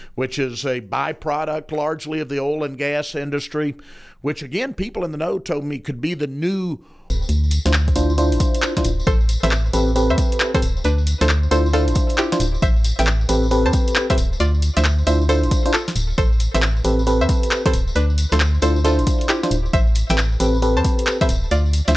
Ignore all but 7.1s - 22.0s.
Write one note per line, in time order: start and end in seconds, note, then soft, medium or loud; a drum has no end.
7.10 7.25 D1 loud
7.22 tambourine soft
7.29 7.59 D2 loud
7.29 closed hi-hat medium
7.29 tambourine soft
7.44 tambourine soft
7.51 open hi-hat loud
7.51 tambourine medium
7.66 7.92 D2 loud
7.66 7.72 D4 medium
7.66 7.72 E4 medium
7.66 7.72 F4 medium
7.66 7.72 C5 medium
7.66 snare medium
7.66 closed hi-hat medium
7.66 tambourine soft
7.73 clap loud
7.73 tambourine medium
7.88 kick medium
7.88 closed hi-hat soft
7.88 tambourine soft
7.96 8.34 D2 medium
7.96 8.13 D4 medium
7.96 8.13 E4 medium
7.96 8.13 F4 medium
7.96 8.13 C5 loud
7.96 open hi-hat loud
7.96 tambourine medium
8.10 tambourine soft
8.18 8.73 D4 loud
8.18 8.73 E4 medium
8.18 8.73 F4 medium
8.18 8.73 C5 loud
8.18 closed hi-hat medium
8.18 tambourine soft
8.32 8.38 A1 medium
8.32 open hi-hat medium
8.32 tambourine soft
8.40 kick loud
8.40 open hi-hat loud
8.40 tambourine medium
8.54 closed hi-hat medium
8.54 tambourine soft
8.62 clap loud
8.62 tambourine medium
8.77 8.90 D4 medium
8.77 8.90 E4 medium
8.77 8.90 F4 medium
8.77 8.90 C5 medium
8.77 kick medium
8.77 snare medium
8.77 closed hi-hat medium
8.77 tambourine soft
8.84 9.02 D1 loud
8.84 open hi-hat loud
8.84 tambourine medium
9.00 tambourine soft
9.07 9.37 A1 medium
9.07 9.26 A4 medium
9.07 9.26 C5 loud
9.07 kick loud
9.07 closed hi-hat medium
9.07 tambourine medium
9.21 tambourine soft
9.29 open hi-hat loud
9.29 tambourine loud
9.43 9.70 A1 loud
9.43 9.50 C4 medium
9.43 9.50 G4 medium
9.43 9.50 A4 medium
9.43 9.50 B4 medium
9.43 9.60 C5 medium
9.43 9.60 E5 loud
9.43 snare medium
9.43 open hi-hat medium
9.43 tambourine soft
9.51 clap loud
9.51 tambourine soft
9.66 tambourine soft
9.73 10.11 A1 medium
9.73 9.91 C4 medium
9.73 9.91 G4 medium
9.73 9.91 A4 medium
9.73 9.91 B4 loud
9.73 open hi-hat loud
9.73 tambourine medium
9.88 tambourine soft
9.96 10.51 C4 medium
9.96 10.51 G4 medium
9.96 10.51 A4 medium
9.96 10.51 B4 loud
9.96 closed hi-hat medium
9.96 tambourine medium
10.09 10.16 E2 medium
10.09 10.34 C5 medium
10.09 10.34 E5 medium
10.09 tambourine soft
10.18 kick loud
10.18 open hi-hat loud
10.18 tambourine medium
10.32 closed hi-hat medium
10.32 tambourine soft
10.40 clap loud
10.40 tambourine medium
10.54 10.61 C4 medium
10.54 10.61 G4 medium
10.54 10.61 A4 medium
10.54 10.71 A4 medium
10.54 10.61 B4 medium
10.54 10.71 C5 medium
10.54 kick loud
10.54 snare medium
10.54 closed hi-hat medium
10.54 tambourine soft
10.62 10.80 D1 loud
10.62 open hi-hat loud
10.62 tambourine medium
10.77 tambourine soft
10.84 11.15 D2 medium
10.84 11.04 D4 medium
10.84 11.04 B4 medium
10.84 closed hi-hat medium
10.84 tambourine medium
10.98 tambourine soft
11.07 open hi-hat loud
11.07 tambourine medium
11.21 11.48 D2 loud
11.21 11.28 D4 medium
11.21 11.28 E4 medium
11.21 11.28 F4 medium
11.21 11.38 A4 medium
11.21 11.28 C5 medium
11.21 11.38 C5 loud
11.21 snare medium
11.21 closed hi-hat medium
11.21 tambourine soft
11.29 clap loud
11.29 tambourine soft
11.43 tambourine soft
11.51 11.89 D2 medium
11.51 11.68 D4 medium
11.51 11.68 E4 medium
11.51 11.68 F4 medium
11.51 11.66 A4 medium
11.51 11.68 C5 loud
11.51 11.66 C5 medium
11.51 open hi-hat loud
11.51 tambourine loud
11.66 tambourine soft
11.73 12.29 D4 loud
11.73 12.29 E4 medium
11.73 11.98 F4 medium
11.73 12.29 F4 medium
11.73 11.98 A4 loud
11.73 12.29 C5 loud
11.73 closed hi-hat medium
11.73 tambourine medium
11.88 11.93 A1 medium
11.88 open hi-hat medium
11.88 tambourine soft
11.95 kick loud
11.95 open hi-hat loud
11.95 tambourine medium
12.09 closed hi-hat medium
12.09 tambourine soft
12.17 12.33 E4 medium
12.17 12.33 G4 medium
12.17 clap loud
12.17 tambourine medium
12.32 12.45 D4 medium
12.32 12.45 E4 medium
12.32 12.45 F4 medium
12.32 12.45 C5 loud
12.32 snare medium
12.32 closed hi-hat soft
12.32 tambourine soft
12.40 12.58 D1 loud
12.40 open hi-hat loud
12.40 tambourine loud
12.54 tambourine soft
12.62 12.93 A1 loud
12.62 12.81 C5 medium
12.62 12.82 E5 loud
12.62 kick loud
12.62 closed hi-hat medium
12.62 tambourine medium
12.76 tambourine soft
12.84 open hi-hat loud
12.84 tambourine loud
12.99 13.26 A1 loud
12.99 13.06 C4 medium
12.99 13.06 G4 medium
12.99 13.06 A4 medium
12.99 13.06 B4 medium
12.99 13.16 E5 medium
12.99 13.16 G5 medium
12.99 snare medium
12.99 open hi-hat medium
12.99 tambourine soft
13.06 clap loud
13.06 tambourine medium
13.21 tambourine soft
13.29 13.67 A1 medium
13.29 13.46 C4 medium
13.29 13.46 G4 medium
13.29 13.46 A4 medium
13.29 13.46 B4 loud
13.29 open hi-hat loud
13.29 tambourine loud
13.43 tambourine soft
13.51 14.07 C4 loud
13.51 14.07 G4 medium
13.51 14.07 A4 medium
13.51 14.07 B4 loud
13.51 closed hi-hat medium
13.51 tambourine medium
13.65 13.71 E2 medium
13.65 13.89 C5 medium
13.65 13.89 A5 loud
13.65 tambourine soft
13.73 kick loud
13.73 open hi-hat loud
13.73 tambourine loud
13.87 closed hi-hat medium
13.87 tambourine soft
13.96 clap loud
13.96 tambourine medium
14.10 14.17 C4 medium
14.10 14.17 G4 medium
14.10 14.17 A4 medium
14.10 14.17 B4 loud
14.10 14.27 C5 medium
14.10 14.27 E5 medium
14.10 kick loud
14.10 snare medium
14.10 closed hi-hat medium
14.10 tambourine soft
14.18 14.36 D1 loud
14.18 open hi-hat loud
14.18 tambourine loud
14.33 tambourine soft
14.40 14.70 D2 loud
14.40 14.59 F4 medium
14.40 14.59 D5 medium
14.40 closed hi-hat medium
14.40 tambourine medium
14.54 tambourine soft
14.62 open hi-hat loud
14.62 tambourine loud
14.77 15.03 D2 loud
14.77 14.83 D4 medium
14.77 14.83 E4 medium
14.77 14.83 F4 medium
14.77 14.83 C5 medium
14.77 14.93 C5 medium
14.77 14.93 E5 loud
14.77 snare medium
14.77 closed hi-hat medium
14.77 tambourine soft
14.85 clap loud
14.85 tambourine medium
14.98 tambourine soft
15.07 15.45 D2 medium
15.07 15.24 D4 medium
15.07 15.24 E4 medium
15.07 15.24 F4 medium
15.07 15.22 C5 medium
15.07 15.24 C5 loud
15.07 15.22 E5 medium
15.07 open hi-hat loud
15.07 tambourine loud
15.21 tambourine soft
15.29 15.63 D4 medium
15.29 15.63 E4 medium
15.29 15.63 F4 medium
15.29 15.53 A4 medium
15.29 15.63 C5 loud
15.29 15.53 C5 loud
15.29 closed hi-hat medium
15.29 tambourine medium
15.43 15.49 A1 medium
15.43 open hi-hat medium
15.43 tambourine soft
15.51 kick loud
15.51 open hi-hat loud
15.51 tambourine loud
15.65 15.72 D4 loud
15.65 15.72 E4 medium
15.65 15.72 F4 medium
15.65 15.72 C5 loud
15.65 closed hi-hat medium
15.65 tambourine soft
15.73 15.88 F4 medium
15.73 15.88 A4 medium
15.73 clap loud
15.73 tambourine medium
15.88 snare soft
15.88 closed hi-hat soft
15.88 tambourine soft
15.95 16.14 D1 loud
15.95 open hi-hat loud
15.95 tambourine medium
16.10 tambourine soft
16.18 16.48 A1 loud
16.18 16.37 A4 medium
16.18 16.37 C5 loud
16.18 kick loud
16.18 closed hi-hat medium
16.18 tambourine medium
16.33 tambourine soft
16.40 open hi-hat loud
16.40 tambourine medium
16.54 16.81 A1 loud
16.54 16.61 C4 medium
16.54 16.61 G4 medium
16.54 16.61 A4 medium
16.54 16.61 B4 medium
16.54 16.71 C5 medium
16.54 16.71 E5 medium
16.54 snare medium
16.54 open hi-hat medium
16.54 tambourine soft
16.62 clap loud
16.62 tambourine soft
16.77 tambourine soft
16.84 17.23 A1 medium
16.84 17.02 C4 medium
16.84 17.02 G4 medium
16.84 17.02 A4 medium
16.84 17.02 B4 loud
16.84 open hi-hat loud
16.84 tambourine medium
16.99 tambourine soft
17.07 17.62 C4 medium
17.07 17.62 G4 medium
17.07 17.62 A4 medium
17.07 17.62 B4 loud
17.07 closed hi-hat medium
17.07 tambourine medium
17.21 17.27 E2 medium
17.21 17.45 C5 medium
17.21 17.45 E5 loud
17.21 tambourine soft
17.29 kick loud
17.29 open hi-hat loud
17.29 tambourine loud
17.43 closed hi-hat medium
17.43 tambourine soft
17.51 clap loud
17.51 tambourine medium
17.66 17.72 C4 medium
17.66 17.72 G4 medium
17.66 17.72 A4 medium
17.66 17.82 A4 medium
17.66 17.72 B4 medium
17.66 17.82 C5 medium
17.66 kick loud
17.66 snare soft
17.66 closed hi-hat medium
17.66 tambourine soft
17.73 17.91 D1 loud
17.73 open hi-hat loud
17.73 tambourine medium
17.87 tambourine soft
17.95 18.26 D2 loud
17.95 18.15 D4 medium
17.95 18.15 B4 loud
17.95 closed hi-hat medium
17.95 tambourine medium
18.10 tambourine soft
18.18 open hi-hat loud
18.18 tambourine medium
18.32 18.59 D2 loud
18.32 18.39 D4 medium
18.32 18.39 E4 medium
18.32 18.39 F4 medium
18.32 18.49 A4 medium
18.32 18.39 C5 medium
18.32 18.49 C5 loud
18.32 snare medium
18.32 closed hi-hat medium
18.32 tambourine soft
18.40 clap loud
18.40 tambourine medium
18.55 tambourine soft
18.62 19.00 D2 medium
18.62 18.79 D4 medium
18.62 18.79 E4 medium
18.62 18.79 F4 medium
18.62 18.77 A4 medium
18.62 18.79 C5 loud
18.62 18.77 C5 loud
18.62 open hi-hat loud
18.62 tambourine medium
18.76 tambourine soft
18.84 19.40 D4 loud
18.84 19.40 E4 medium
18.84 19.40 F4 medium
18.84 19.09 F4 medium
18.84 19.09 A4 medium
18.84 19.40 C5 loud
18.84 closed hi-hat medium
18.84 tambourine medium
18.99 19.04 A1 medium
18.99 open hi-hat medium
18.99 tambourine soft
19.07 kick loud
19.07 open hi-hat loud
19.07 tambourine medium
19.21 closed hi-hat medium
19.21 tambourine soft
19.29 19.44 E4 medium
19.29 19.44 G4 medium
19.29 clap loud
19.29 tambourine medium
19.43 19.56 D4 medium
19.43 19.56 E4 medium
19.43 19.56 F4 medium
19.43 19.56 C5 medium
19.43 snare soft
19.43 closed hi-hat medium
19.43 tambourine soft
19.51 19.69 D1 loud
19.51 open hi-hat loud
19.51 tambourine medium
19.66 tambourine soft
19.73 20.04 A1 loud
19.73 19.93 C5 medium
19.73 19.93 E5 loud
19.73 kick loud
19.73 closed hi-hat medium
19.73 tambourine soft
19.87 tambourine soft
19.95 open hi-hat loud
19.95 tambourine medium
20.09 20.37 A1 loud
20.09 20.17 C4 medium
20.09 20.17 G4 medium
20.09 20.17 A4 medium
20.09 20.17 B4 medium
20.09 20.27 E5 medium
20.09 20.27 G5 loud
20.09 snare medium
20.09 open hi-hat medium
20.09 tambourine soft
20.18 clap loud
20.18 tambourine medium
20.32 tambourine soft
20.40 20.78 A1 medium
20.40 20.57 C4 medium
20.40 20.57 G4 medium
20.40 20.57 A4 medium
20.40 20.57 B4 loud
20.40 open hi-hat loud
20.40 tambourine medium
20.54 tambourine soft
20.62 21.18 C4 medium
20.62 21.18 G4 medium
20.62 21.18 A4 medium
20.62 21.18 B4 loud
20.62 closed hi-hat medium
20.62 tambourine medium
20.77 20.82 E2 medium
20.77 21.00 C5 medium
20.77 21.00 A5 medium
20.77 tambourine soft
20.84 kick loud
20.84 open hi-hat loud
20.84 tambourine loud
20.98 closed hi-hat medium
20.98 tambourine soft
21.07 clap loud
21.07 tambourine medium
21.21 21.28 C4 medium
21.21 21.28 G4 medium
21.21 21.28 A4 medium
21.21 21.28 B4 medium
21.21 21.38 C5 medium
21.21 21.38 E5 loud
21.21 kick loud
21.21 snare medium
21.21 closed hi-hat medium
21.29 21.47 D1 loud
21.29 open hi-hat loud
21.29 tambourine medium
21.44 tambourine soft
21.51 21.81 D2 loud
21.51 21.70 F4 medium
21.51 21.70 D5 medium
21.51 closed hi-hat medium
21.51 tambourine medium
21.66 tambourine soft
21.73 open hi-hat loud
21.73 tambourine loud
21.87 21.96 D2 loud
21.87 21.94 D4 medium
21.87 21.94 E4 medium
21.87 21.94 F4 medium
21.87 21.94 C5 medium
21.87 21.96 C5 medium
21.87 21.96 E5 loud
21.87 snare medium
21.87 closed hi-hat medium
21.87 tambourine soft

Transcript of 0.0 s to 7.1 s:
which is a byproduct largely of the oil and gas industry, which again, people in the know told me could be the new